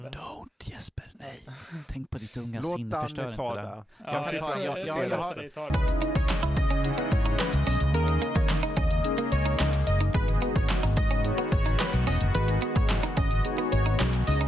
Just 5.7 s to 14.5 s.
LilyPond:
<<
  \new Staff \with { instrumentName = "Analog synth lead" } { \time 4/4 \key gis \minor \tempo 4 = 109 b'16 r8 cis''16 r8 dis''8 r8 cis''8 b'16 r16 dis''16 r16 | ais'16 r8 cis''16 r8 dis''8 r8 cis''8 r8 dis''16 r16 | b'16 r8 cis''16 r8 dis''8 r8 cis''8 b'16 r16 dis''16 r16 | b'16 r8 cis''16 r8 dis''8 r8 cis''8 r8 dis''16 r16 | }
  \new Staff \with { instrumentName = "Analog polysynth" } { \time 4/4 \key gis \minor <cis' dis' e' gis' dis''>4 r4 <cis' dis' e' gis' fis''>4 r4 | <cis' dis' gis' ais' dis''>4 r4 <cis' dis' gis' ais' dis''>4 r4 | <b dis' fis' gis' dis''>4 r4 <b dis' fis' gis' cis''>4 r4 | <b dis' fis' gis' dis''>4 r4 <b dis' fis' gis' cis''>4 r8 <cis' dis' e' gis' dis''>8 | }
  \new Staff \with { instrumentName = "Clean electric guitar" } { \time 4/4 \key gis \minor cis'16 r16 dis'16 r8 e'16 r16 cis'16 r16 b16 r16 dis'16 r8 cis'16 r16 | r8 ais16 ais16 r16 dis'16 cis'16 r8 ais16 r16 dis'16 cis'16 r8 dis'16 | gis16 r16 b16 r8 dis'16 r16 cis'16 r16 b16 r16 dis'16 r8 cis'16 r16 | r8 b16 b16 r16 dis'16 cis'16 r8 b16 r16 dis'16 cis'16 r8 dis'16 | }
  \new Staff \with { instrumentName = "Analog synth pad" } { \clef bass \time 4/4 \key gis \minor << { <cis dis''>1~ | <cis dis''>1 | <dis fis'>1~ | <dis fis'>2.~ <dis fis'>8 <cis dis''>8 | } \\ { <e gis>1 | ais1 | b1~ | b2.~ b8 e8 | } >> }
  \new Staff \with { instrumentName = "Fretless electric bass" } { \clef bass \time 4/4 \key gis \minor cis,8 r16 cis,16 r16 cis,16 cis8. r16 gis,8 r16 cis,16 b,,16 cis,16 | dis,8 r16 dis8 r16 dis,8 r8 cis,8 cis,8 fis,,8 | gis,,8 r16 gis,,16 r16 gis,,16 gis,8. r16 gis,,8 r16 b,,16 e,,16 fis,,16 | gis,,8 r16 gis,8 r16 gis,,8 r8 gis,,8 b,,8 cis,8 | }
  \new DrumStaff \with { instrumentName = "Drums" } \drummode { \time 4/4 <hh bd>16 hh16 hh16 <hh bd>16 <hc hh sn>16 hh16 <hh bd>16 hh16 hh16 hh16 <hh bd>16 hh16 <hc hh sn>16 hh16 hho16 hh16 | hh16 hh16 hh16 <hh bd>16 <hc hh sn>16 hh16 <hh bd>16 hh16 hh16 hh16 hh16 hh16 <hc hh sn>16 hh16 hh16 hh16 | <hh bd>16 hh16 hh16 <hh bd>16 <hc hh sn>16 hh16 <hh bd>16 hh16 hh16 hh16 <hh bd>16 hh16 <hc hh sn>16 hh16 hho16 hh16 | hh16 hh16 hh16 <hh bd>16 <hc hh sn>16 hh16 <hh bd>16 hh16 hh16 hh16 hh16 hh16 <hc hh sn>16 hh16 hho16 hh16 | }
>>